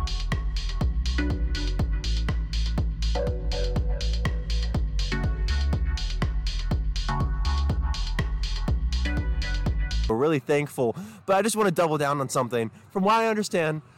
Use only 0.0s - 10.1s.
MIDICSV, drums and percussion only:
0, 0, Header, 1, 2, 480
1, 0, Start_track
1, 0, Tempo, 491803
1, 791, Time_signature, 4, 2, 24, 8
1, 9852, End_track
2, 0, Start_track
2, 0, Title_t, "Drums"
2, 71, Note_on_c, 9, 46, 87
2, 168, Note_off_c, 9, 46, 0
2, 194, Note_on_c, 9, 42, 39
2, 292, Note_off_c, 9, 42, 0
2, 310, Note_on_c, 9, 36, 127
2, 311, Note_on_c, 9, 37, 96
2, 311, Note_on_c, 9, 42, 33
2, 408, Note_off_c, 9, 36, 0
2, 408, Note_off_c, 9, 37, 0
2, 408, Note_off_c, 9, 42, 0
2, 551, Note_on_c, 9, 46, 86
2, 648, Note_off_c, 9, 46, 0
2, 674, Note_on_c, 9, 42, 39
2, 772, Note_off_c, 9, 42, 0
2, 790, Note_on_c, 9, 36, 125
2, 791, Note_on_c, 9, 42, 32
2, 888, Note_off_c, 9, 36, 0
2, 888, Note_off_c, 9, 42, 0
2, 1031, Note_on_c, 9, 46, 95
2, 1128, Note_off_c, 9, 46, 0
2, 1154, Note_on_c, 9, 42, 43
2, 1252, Note_off_c, 9, 42, 0
2, 1270, Note_on_c, 9, 36, 124
2, 1271, Note_on_c, 9, 42, 31
2, 1368, Note_off_c, 9, 36, 0
2, 1368, Note_off_c, 9, 42, 0
2, 1511, Note_on_c, 9, 46, 91
2, 1608, Note_off_c, 9, 46, 0
2, 1634, Note_on_c, 9, 42, 39
2, 1732, Note_off_c, 9, 42, 0
2, 1750, Note_on_c, 9, 36, 120
2, 1751, Note_on_c, 9, 42, 28
2, 1848, Note_off_c, 9, 36, 0
2, 1848, Note_off_c, 9, 42, 0
2, 1991, Note_on_c, 9, 46, 89
2, 2089, Note_off_c, 9, 46, 0
2, 2114, Note_on_c, 9, 42, 39
2, 2212, Note_off_c, 9, 42, 0
2, 2230, Note_on_c, 9, 36, 127
2, 2231, Note_on_c, 9, 37, 94
2, 2231, Note_on_c, 9, 42, 31
2, 2328, Note_off_c, 9, 36, 0
2, 2329, Note_off_c, 9, 37, 0
2, 2329, Note_off_c, 9, 42, 0
2, 2471, Note_on_c, 9, 46, 89
2, 2568, Note_off_c, 9, 46, 0
2, 2594, Note_on_c, 9, 42, 39
2, 2692, Note_off_c, 9, 42, 0
2, 2710, Note_on_c, 9, 36, 121
2, 2711, Note_on_c, 9, 42, 28
2, 2808, Note_off_c, 9, 36, 0
2, 2809, Note_off_c, 9, 42, 0
2, 2951, Note_on_c, 9, 46, 87
2, 3049, Note_off_c, 9, 46, 0
2, 3075, Note_on_c, 9, 42, 39
2, 3172, Note_off_c, 9, 42, 0
2, 3190, Note_on_c, 9, 36, 127
2, 3191, Note_on_c, 9, 42, 29
2, 3288, Note_off_c, 9, 36, 0
2, 3289, Note_off_c, 9, 42, 0
2, 3431, Note_on_c, 9, 46, 86
2, 3528, Note_off_c, 9, 46, 0
2, 3554, Note_on_c, 9, 42, 37
2, 3652, Note_off_c, 9, 42, 0
2, 3670, Note_on_c, 9, 36, 122
2, 3671, Note_on_c, 9, 42, 27
2, 3768, Note_off_c, 9, 36, 0
2, 3769, Note_off_c, 9, 42, 0
2, 3911, Note_on_c, 9, 46, 86
2, 4008, Note_off_c, 9, 46, 0
2, 4034, Note_on_c, 9, 42, 38
2, 4132, Note_off_c, 9, 42, 0
2, 4151, Note_on_c, 9, 36, 126
2, 4151, Note_on_c, 9, 37, 89
2, 4151, Note_on_c, 9, 42, 30
2, 4248, Note_off_c, 9, 36, 0
2, 4249, Note_off_c, 9, 37, 0
2, 4249, Note_off_c, 9, 42, 0
2, 4391, Note_on_c, 9, 46, 91
2, 4488, Note_off_c, 9, 46, 0
2, 4515, Note_on_c, 9, 42, 39
2, 4612, Note_off_c, 9, 42, 0
2, 4631, Note_on_c, 9, 36, 115
2, 4631, Note_on_c, 9, 42, 29
2, 4728, Note_off_c, 9, 36, 0
2, 4729, Note_off_c, 9, 42, 0
2, 4871, Note_on_c, 9, 46, 88
2, 4969, Note_off_c, 9, 46, 0
2, 4994, Note_on_c, 9, 42, 39
2, 5092, Note_off_c, 9, 42, 0
2, 5111, Note_on_c, 9, 36, 118
2, 5111, Note_on_c, 9, 42, 29
2, 5208, Note_off_c, 9, 36, 0
2, 5208, Note_off_c, 9, 42, 0
2, 5350, Note_on_c, 9, 46, 85
2, 5448, Note_off_c, 9, 46, 0
2, 5474, Note_on_c, 9, 42, 35
2, 5572, Note_off_c, 9, 42, 0
2, 5591, Note_on_c, 9, 36, 121
2, 5591, Note_on_c, 9, 42, 27
2, 5688, Note_off_c, 9, 36, 0
2, 5688, Note_off_c, 9, 42, 0
2, 5831, Note_on_c, 9, 46, 86
2, 5928, Note_off_c, 9, 46, 0
2, 5954, Note_on_c, 9, 42, 38
2, 6052, Note_off_c, 9, 42, 0
2, 6071, Note_on_c, 9, 36, 124
2, 6071, Note_on_c, 9, 37, 92
2, 6071, Note_on_c, 9, 42, 29
2, 6168, Note_off_c, 9, 36, 0
2, 6168, Note_off_c, 9, 37, 0
2, 6168, Note_off_c, 9, 42, 0
2, 6311, Note_on_c, 9, 46, 89
2, 6408, Note_off_c, 9, 46, 0
2, 6434, Note_on_c, 9, 42, 35
2, 6532, Note_off_c, 9, 42, 0
2, 6551, Note_on_c, 9, 36, 113
2, 6551, Note_on_c, 9, 42, 30
2, 6648, Note_off_c, 9, 36, 0
2, 6649, Note_off_c, 9, 42, 0
2, 6791, Note_on_c, 9, 46, 83
2, 6888, Note_off_c, 9, 46, 0
2, 6914, Note_on_c, 9, 42, 39
2, 7012, Note_off_c, 9, 42, 0
2, 7031, Note_on_c, 9, 36, 122
2, 7031, Note_on_c, 9, 42, 28
2, 7128, Note_off_c, 9, 36, 0
2, 7129, Note_off_c, 9, 42, 0
2, 7271, Note_on_c, 9, 46, 83
2, 7368, Note_off_c, 9, 46, 0
2, 7395, Note_on_c, 9, 42, 38
2, 7492, Note_off_c, 9, 42, 0
2, 7511, Note_on_c, 9, 36, 112
2, 7511, Note_on_c, 9, 42, 28
2, 7608, Note_off_c, 9, 36, 0
2, 7609, Note_off_c, 9, 42, 0
2, 7751, Note_on_c, 9, 46, 77
2, 7849, Note_off_c, 9, 46, 0
2, 7875, Note_on_c, 9, 42, 36
2, 7972, Note_off_c, 9, 42, 0
2, 7990, Note_on_c, 9, 36, 115
2, 7991, Note_on_c, 9, 37, 94
2, 7991, Note_on_c, 9, 42, 30
2, 8088, Note_off_c, 9, 36, 0
2, 8089, Note_off_c, 9, 37, 0
2, 8089, Note_off_c, 9, 42, 0
2, 8231, Note_on_c, 9, 46, 81
2, 8328, Note_off_c, 9, 46, 0
2, 8354, Note_on_c, 9, 42, 38
2, 8452, Note_off_c, 9, 42, 0
2, 8470, Note_on_c, 9, 36, 117
2, 8471, Note_on_c, 9, 42, 29
2, 8568, Note_off_c, 9, 36, 0
2, 8569, Note_off_c, 9, 42, 0
2, 8711, Note_on_c, 9, 46, 83
2, 8808, Note_off_c, 9, 46, 0
2, 8834, Note_on_c, 9, 42, 38
2, 8932, Note_off_c, 9, 42, 0
2, 8950, Note_on_c, 9, 36, 123
2, 8951, Note_on_c, 9, 42, 29
2, 9048, Note_off_c, 9, 36, 0
2, 9048, Note_off_c, 9, 42, 0
2, 9191, Note_on_c, 9, 46, 80
2, 9289, Note_off_c, 9, 46, 0
2, 9315, Note_on_c, 9, 42, 36
2, 9412, Note_off_c, 9, 42, 0
2, 9430, Note_on_c, 9, 36, 115
2, 9431, Note_on_c, 9, 42, 28
2, 9528, Note_off_c, 9, 36, 0
2, 9529, Note_off_c, 9, 42, 0
2, 9671, Note_on_c, 9, 46, 82
2, 9769, Note_off_c, 9, 46, 0
2, 9795, Note_on_c, 9, 42, 38
2, 9852, Note_off_c, 9, 42, 0
2, 9852, End_track
0, 0, End_of_file